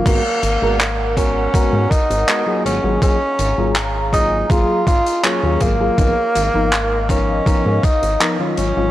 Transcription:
<<
  \new Staff \with { instrumentName = "Ambient pad" } { \time 4/4 \key gis \dorian \tempo 4 = 81 << { ais'2.~ ais'8 <gis' ais''>8~ | <gis' ais''>1 | <ais' dis''>2.~ <ais' dis''>8 <fis cis'''>8 | } \\ { fis''2.~ fis''8 eis''8~ | eis''1~ | eis''1 | } >> }
  \new Staff \with { instrumentName = "Tenor saxophone" } { \time 4/4 \key gis \dorian ais4. cis'4 dis'4 cis'8 | cis'4 r8 dis'8 eis'8 eis'8 cis'8 ais8~ | ais4. cis'4 dis'8 r8 cis'8 | }
  \new Staff \with { instrumentName = "FM electric piano" } { \time 4/4 \key gis \dorian <gis b fis' ais'>16 r8 <gis b fis' ais'>16 r8 <gis b fis' ais'>8 <gis b fis' ais'>8 r8 <gis b fis' ais'>16 <fis ais eis' gis'>8 <fis ais eis' gis'>16 | <fis ais eis' gis'>16 r8 <fis ais eis' gis'>16 r8 <fis ais eis' gis'>8 <fis ais eis' gis'>8 r8 <fis ais eis' gis'>16 <fis ais eis' gis'>8 <fis ais eis' gis'>16 | <eis b dis' ais'>16 r8 <eis b dis' ais'>16 r8 <eis b dis' ais'>8 <eis b dis' ais'>8 r8 <eis b dis' ais'>16 <dis fis cis' eis'>8 <dis fis cis' eis'>16 | }
  \new Staff \with { instrumentName = "Analog synth bass" } { \clef bass \time 4/4 \key gis \dorian gis,,16 r16 gis,,16 gis,,4~ gis,,16 gis,16 gis,16 r16 gis,,16 r8 gis,,16 gis,,16 | r8 gis,,16 gis,,4~ gis,,16 gis,,16 r16 gis,,16 r8 dis,16 gis,,8 | gis,,16 r16 gis,,16 gis,,4~ gis,,16 gis,16 gis,16 r16 gis,,16 r8 gis,,16 gis,,16 | }
  \new DrumStaff \with { instrumentName = "Drums" } \drummode { \time 4/4 <cymc hh bd>8 hh8 <hc hh>8 <hh bd>8 <hh bd>8 <hh bd>16 hh16 <hc hh>8 hh8 | <hh bd>8 hh8 <hc hh>8 <hh bd>8 <hh bd>8 <hh bd>16 hh16 <hc hh>8 <hh bd>8 | <hh bd>8 hh8 <hc hh>8 <hh bd>8 <hh bd>8 <hh bd>16 hh16 <hc hh>8 hh8 | }
>>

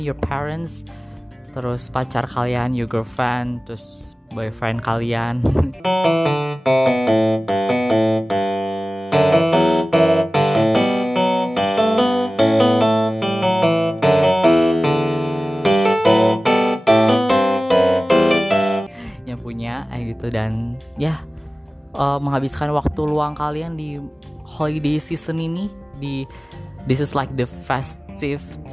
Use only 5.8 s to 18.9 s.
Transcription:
<<
  \new Staff \with { instrumentName = "Harpsichord" } { \time 4/4 \key g \major \tempo 4 = 73 fis16 e16 d8 c16 b,16 a,8 g,16 b,16 a,8 g,4 | r1 | r1 | g'16 a'16 b'8 a'8 g'8 c''8 b'8 c''16 d''16 e''8 | }
  \new Staff \with { instrumentName = "Harpsichord" } { \clef bass \time 4/4 \key g \major << { r1 | d16 e16 fis8 e8 d8 g8 fis8 g16 a16 b8 | cis'16 b16 a8 g16 fis16 e8 d16 fis16 e8 d4 | g8 fis8 g8 a16 b16 c'4 g4 | } \\ { r1 | fis,8 e,8 fis,8 g,16 a,16 b,4 g,4 | a,2 fis,8 e,4. | g,8 a,8 b,8 a,8 g,8 fis,8 e,8 g,8 | } >> }
>>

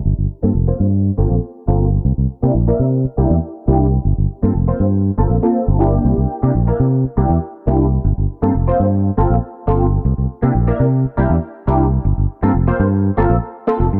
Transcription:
<<
  \new Staff \with { instrumentName = "Analog polysynth" } { \time 4/4 \key c \mixolydian \tempo 4 = 120 r8. <bes c' f' a'>16 r16 <bes c' f' c''>16 r8. <bes c' f' a'>16 r8. <bes c' f' a'>16 r8 | r8. <bes d' e' g'>16 r16 <bes d' e' bes'>16 r8. <bes d' e' g'>16 r8. <bes d' e' g'>16 r8 | r8. <bes c' f' a'>16 r16 <bes c' f' c''>16 r8. <bes c' f' a'>16 r16 <bes c' f' a'>8. <bes d' e' g'>8~ | <bes d' e' g'>8. <bes d' e' g'>16 r16 <bes d' e' bes'>16 r8. <bes d' e' g'>16 r8. <bes d' e' g'>16 r8 |
r8. <bes c' f' a'>16 r16 <bes c' f' c''>16 r8. <bes c' f' a'>16 r8. <bes c' f' a'>16 r8 | r8. <bes d' e' g'>16 r16 <bes d' e' bes'>16 r8. <bes d' e' g'>16 r8. <bes d' e' g'>16 r8 | r8. <bes c' f' a'>16 r16 <bes c' f' c''>16 r8. <bes c' f' a'>16 r8. <bes c' f' a'>16 r8 | }
  \new Staff \with { instrumentName = "Fingered electric bass" } { \clef bass \time 4/4 \key c \mixolydian g,,16 g,,16 r16 g,16 f,,16 r16 g,8 r16 g,,16 bes,,16 r8 g,,8 r16 | c,16 c,16 r16 c16 bes,,16 r16 c8 r16 c,16 e,16 r8 c,8 r16 | g,,16 g,,16 r16 g,16 f,,16 r16 g,8 r16 g,,16 bes,,16 r8 g,,8 r16 | c,16 c,16 r16 c16 bes,,16 r16 c8 r16 c,16 e,16 r8 c,8 r16 |
g,,16 g,,16 r16 g,16 f,,16 r16 g,8 r16 g,,16 bes,,16 r8 g,,8 r16 | c,16 c,16 r16 c16 bes,,16 r16 c8 r16 c,16 e,16 r8 c,8 r16 | g,,16 g,,16 r16 g,16 f,,16 r16 g,8 r16 g,,16 bes,,16 r8. f,,16 g,16 | }
>>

